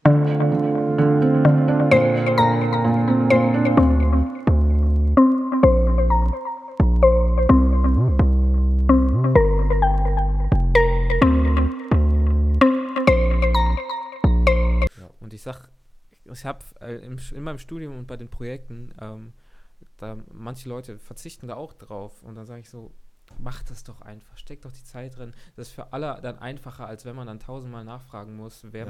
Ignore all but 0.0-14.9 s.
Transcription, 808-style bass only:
X:1
M:4/4
L:1/16
Q:1/4=129
K:Cmix
V:1 name="808-style bass" clef=bass
z16 | z16 | D,,4 z2 D,,6 z4 | B,,,6 z4 B,,,6 |
C,,4 C, C,, C,,8 C,2 | G,,,8- G,,,2 F,,,6 | D,,4 z2 D,,6 z4 | B,,,6 z4 B,,,6 |]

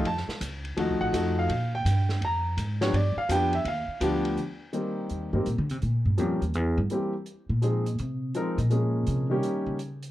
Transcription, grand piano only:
X:1
M:4/4
L:1/8
Q:"Swing" 1/4=166
K:Cm
V:1 name="Grand piano"
=a2 z3 _g2 f- | f g3 b2 z _d | d f g =e f3 z | z8 |
z8 | z8 | z8 |]
V:2 name="Grand piano"
z4 [F,=A,E_G]2 [F,A,EG]2 | z6 z [F,=B,DG] | z2 [F,=B,DG] z3 [F,B,DG]2 | z2 [E,G,B,CG]3 [E,G,B,CG] z2 |
z2 [F,G,B,_DG] z3 [=E,G,B,CG] z | z2 [F,A,CEA] z3 [F,A,CEB] z | [F,A,B,_DA]3 [E,G,B,DG]3 z2 |]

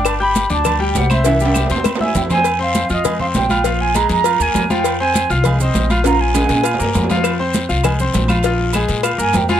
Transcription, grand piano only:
X:1
M:4/4
L:1/8
Q:1/4=200
K:Fm
V:1 name="Grand piano"
[=D=d=d'] [Ggg']2 [Ddd']2 [G,Gg]2 [Ccc'] | [=E,=E=e] [G,Gg]2 [Ccc']2 [Ee=e']2 [Ccc'] | z [Ccc']2 [Fff'] [A,Aa] [Ccc']2 [Fff'] | [F,Ff]2 [A,Aa]2 [Fff'] [B,Bb]2 [F,Ff]- |
[F,Ff] [Ccc']2 [Fff'] [A,Aa] [Ccc']2 [Fff'] | [F,Ff]2 [A,Aa]2 [Fff'] [B,Bb]2 [F,Ff]- | [F,Ff] [Ccc']2 [Fff'] [A,Aa] [Ccc']2 [Fff'] | [F,Ff]2 [A,Aa]2 [Fff'] [B,Bb]2 [F,Ff] |]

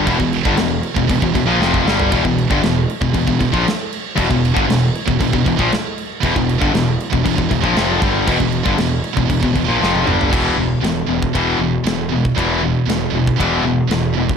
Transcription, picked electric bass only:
X:1
M:4/4
L:1/16
Q:1/4=117
K:Clyd
V:1 name="Picked electric bass" clef=bass
E,,, E,,,2 G,,, E,,,2 z E,,, E,,, E,,, E,,, ^A,,, =F,,,2 G,,,2 | E,,, E,,,2 G,,, E,,,2 z E,,, E,,, E,,, E,,, ^A,,, z4 | E,,, E,,,2 G,,, E,,,2 z E,,, E,,, E,,, E,,, ^A,,, z4 | E,,, E,,,2 G,,, E,,,2 z E,,, E,,, E,,, E,,, ^A,,, =F,,,2 G,,,2 |
E,,, E,,,2 G,,, E,,,2 z E,,, E,,, E,,, E,,, ^A,,, =F,,,2 G,,,2 | E,,,2 E,,,2 E,,,2 E,,,2 E,,,2 E,,,2 E,,,4 | E,,,4 E,,,2 E,,,2 E,,,2 E,,,2 E,,,4 |]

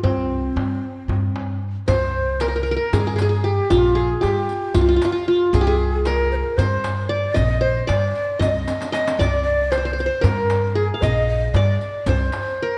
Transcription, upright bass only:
X:1
M:7/8
L:1/8
Q:1/4=115
K:none
V:1 name="Upright bass" clef=bass
C,,2 G,, z G,,3 | C,,4 G,,3 | _B,,,2 G,, z C,, z2 | C,,4 G,,3 |
_B,,,2 G,, z C,, z2 | C,,4 G,,3 | _B,,,2 G,, z C,, z2 |]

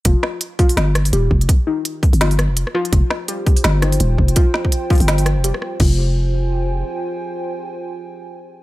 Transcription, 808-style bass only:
X:1
M:4/4
L:1/16
Q:"Swing 16ths" 1/4=167
K:Fm
V:1 name="808-style bass" clef=bass
F,,, z6 z G,,,4 E,,,2 F,,,2 | z6 z G,,,4 F,,,2 z3 | F,,, z6 z G,,,4 E,,,2 F,,,2 | z6 z G,,,4 F,,,2 z3 |
F,,,12 z4 | z16 |]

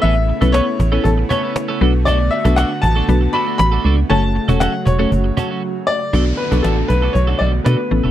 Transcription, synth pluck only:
X:1
M:4/4
L:1/16
Q:1/4=118
K:Bm
V:1 name="Synth pluck"
[B,CEAB]2 z [B,CEAB]3 z [B,CEAc]6- [B,CEAc] [B,DFAB]2- | [B,DFAB]2 z [B,DFAB]4 z [B,DFAB]6- [B,DFAB] z | [A,CFAc]2 z [A,CFAc]3 z [A,CFAc]6- [A,CFAc] z2 | [B,DFA]2 z [B,DFA]6- [B,DFA] z2 [B,DFA]2 [B,CEA]2 |]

